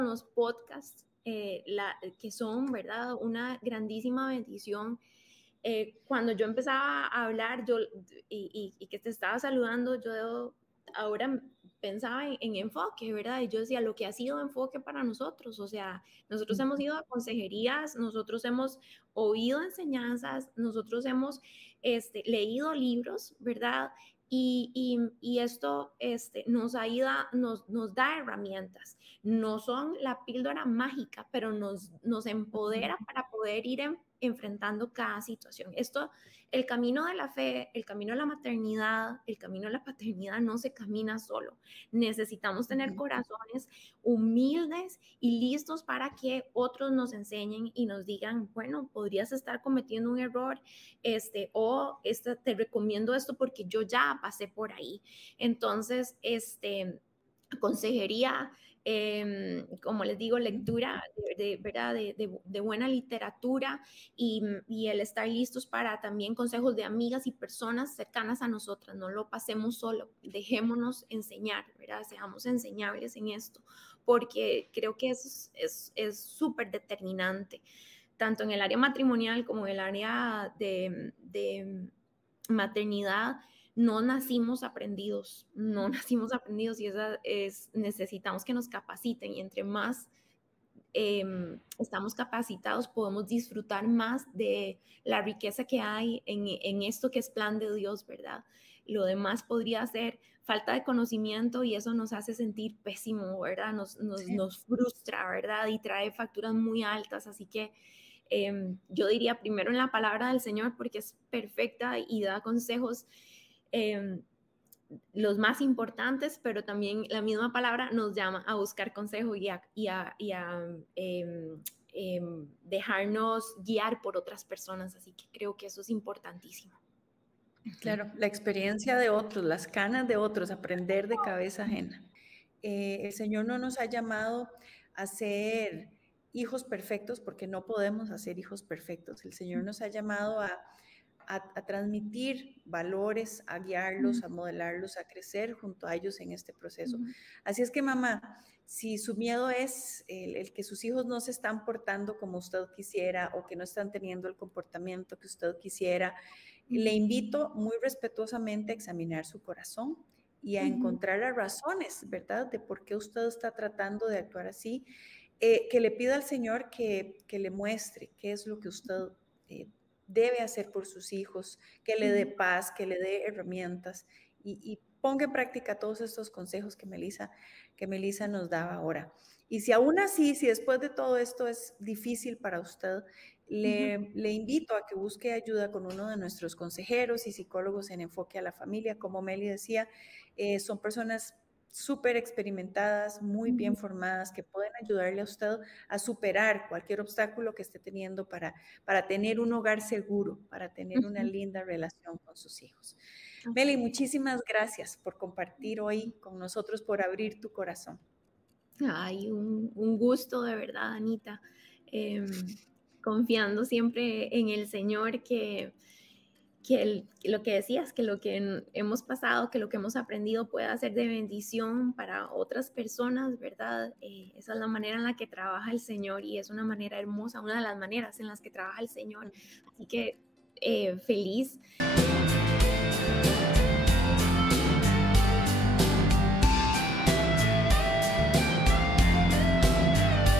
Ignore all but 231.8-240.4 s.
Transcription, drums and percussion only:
231.97 snare, closed hi-hat, tambourine, shaker
232.27 closed hi-hat, shaker
232.46 snare
232.60 kick, closed hi-hat, shaker
232.91 closed hi-hat, shaker
233.23 snare, closed hi-hat, tambourine, shaker
233.54 kick, closed hi-hat, shaker
233.87 kick, closed hi-hat, shaker
234.18 closed hi-hat, shaker
234.50 snare, closed hi-hat, tambourine, shaker
234.82 closed hi-hat, shaker
235.15 kick, closed hi-hat, shaker
235.46 closed hi-hat, shaker
235.78 snare, closed hi-hat, tambourine, shaker
236.10 kick, closed hi-hat, shaker
236.42 kick, crash, shaker
236.74 closed hi-hat, shaker
237.06 snare, closed hi-hat, tambourine, shaker
237.37 closed hi-hat, shaker
237.70 kick, closed hi-hat, shaker
238.02 closed hi-hat, shaker
238.34 snare, closed hi-hat, tambourine, shaker
238.66 kick, closed hi-hat, shaker
238.98 kick, closed hi-hat, shaker
239.31 closed hi-hat, shaker
239.47 shaker
239.63 kick, snare, closed hi-hat, tambourine, shaker
239.95 closed hi-hat, shaker
240.11 shaker
240.26 kick, closed hi-hat, shaker

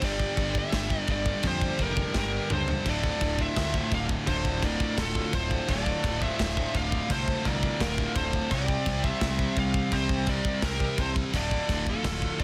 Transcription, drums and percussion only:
0.02 kick, crash
0.20 kick
0.37 kick, crash
0.55 kick
0.72 kick, snare, crash
0.90 kick
1.07 kick, crash
1.26 kick
1.43 kick, crash
1.61 kick
1.79 kick, crash
1.97 kick
2.14 kick, snare
2.50 mid tom
2.68 floor tom
2.86 kick, crash
3.04 kick
3.21 kick, crash
3.39 kick
3.56 kick, snare, crash
3.74 kick
3.92 kick, crash
4.09 kick
4.27 kick, crash
4.45 kick
4.63 kick, crash
4.80 kick
4.98 kick, snare, crash
5.15 kick
5.33 kick, crash
5.51 kick
5.69 kick, crash
5.86 kick
6.04 kick, crash
6.22 kick
6.39 kick, snare, crash
6.57 kick
6.75 kick, crash
6.92 kick
7.10 kick, crash
7.28 kick
7.45 kick, crash
7.63 kick
7.80 kick, snare, crash
7.98 kick
8.16 kick, crash
8.33 kick
8.51 kick, crash
8.68 kick
8.86 kick, crash
9.04 kick
9.21 kick, snare, crash
9.39 kick
9.57 kick, crash
9.74 kick
9.92 kick, crash
10.09 kick
10.26 kick, crash
10.45 kick
10.62 kick, snare, crash
10.80 kick
10.98 kick, crash
11.16 kick
11.34 kick, crash
11.51 kick
11.69 kick, crash
11.87 kick
12.04 kick, snare, crash
12.22 kick
12.40 kick, crash

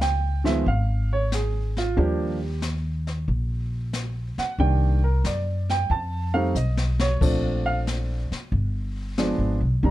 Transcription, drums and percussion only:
0.01 snare, hi-hat pedal
0.46 snare
0.66 brush sweep, kick
1.32 snare, hi-hat pedal
1.77 snare
1.97 brush sweep, kick
2.62 snare, hi-hat pedal
3.07 snare
3.28 brush sweep, kick
3.93 snare, hi-hat pedal
4.38 snare
4.59 brush sweep, kick
5.24 snare, hi-hat pedal
5.70 snare
5.90 brush sweep, kick
6.55 hi-hat pedal
6.77 snare
7.00 snare
7.21 brush sweep, kick, crash
7.87 snare, hi-hat pedal
8.32 snare
8.52 brush sweep, kick
9.18 snare, hi-hat pedal
9.83 brush sweep, kick

